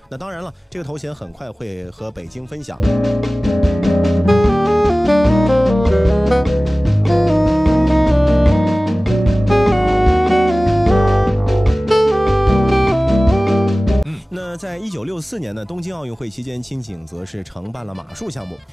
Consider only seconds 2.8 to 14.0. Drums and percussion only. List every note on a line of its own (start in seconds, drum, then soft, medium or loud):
2.83 kick medium
2.83 snare soft
3.03 snare soft
3.23 cross-stick medium
3.23 snare soft
3.43 kick soft
3.43 snare soft
3.63 kick medium
3.63 snare soft
3.83 cross-stick medium
3.83 snare soft
4.03 snare soft
4.17 mid tom soft
4.30 floor tom medium
4.44 kick medium
4.44 cross-stick medium
4.44 snare soft
4.64 snare soft
4.84 snare soft
5.04 kick soft
5.04 snare soft
5.24 kick medium
5.24 cross-stick medium
5.24 snare soft
5.45 snare soft
5.65 snare soft
5.85 kick soft
5.85 cross-stick medium
5.85 snare soft
6.05 kick medium
6.05 snare soft
6.25 snare soft
6.45 cross-stick medium
6.45 snare soft
6.65 kick soft
6.65 snare soft
6.85 kick medium
6.85 snare soft
7.05 cross-stick medium
7.05 snare soft
7.26 snare soft
7.46 kick soft
7.46 snare soft
7.66 kick medium
7.66 cross-stick medium
7.66 snare soft
7.86 snare soft
8.06 snare soft
8.26 kick soft
8.26 snare soft
8.46 kick medium
8.46 cross-stick medium
8.46 snare soft
8.66 snare soft
8.86 snare soft
9.06 kick soft
9.06 cross-stick medium
9.06 snare soft
9.26 kick medium
9.26 snare soft
9.46 snare soft
9.66 cross-stick medium
9.66 snare soft
9.86 kick soft
9.86 snare soft
10.06 kick medium
10.06 snare soft
10.26 cross-stick medium
10.26 snare soft
10.47 snare soft
10.66 kick soft
10.66 snare soft
10.86 kick medium
10.86 cross-stick medium
10.86 snare soft
11.06 snare soft
11.26 snare soft
11.47 kick soft
11.47 snare soft
11.66 kick medium
11.66 cross-stick medium
11.66 snare soft
11.87 snare soft
12.06 snare soft
12.27 kick soft
12.27 cross-stick medium
12.27 snare soft
12.47 kick medium
12.47 snare soft
12.67 snare soft
12.87 cross-stick medium
12.87 snare soft
13.07 kick soft
13.07 snare soft
13.27 kick medium
13.27 snare soft
13.47 cross-stick medium
13.47 snare soft
13.67 snare soft
13.87 kick soft
13.87 snare soft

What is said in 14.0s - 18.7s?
嗯，那在一九六四年呢东京奥运会期间，新井泽是承办了马术项目。